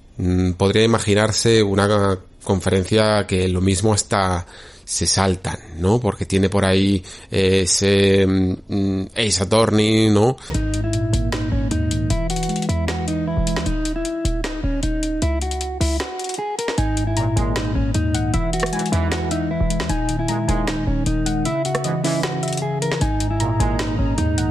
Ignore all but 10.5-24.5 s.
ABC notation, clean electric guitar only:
X:1
M:4/4
L:1/16
Q:1/4=154
K:C#dor
V:1 name="Clean electric guitar"
D3 E4- E D2 C2 D4 | E2 F4 E2 F2 D2 E4 | D3 E4- E D2 C2 D4 | E2 F4 E2 F4 G2 A2 |
D3 E4- E D2 C2 D4 | E2 F4 E2 F2 D2 E4 | D3 E4- E D2 C2 D4 | E2 F4 E2 F4 G2 A2 |
D3 E4- E D2 C2 D4 |]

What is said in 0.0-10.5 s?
mm, podría imaginarse una conferencia que lo mismo hasta se saltan, ¿no? Porque tiene por ahí eh, ese mm, Ace Attorney, ¿no?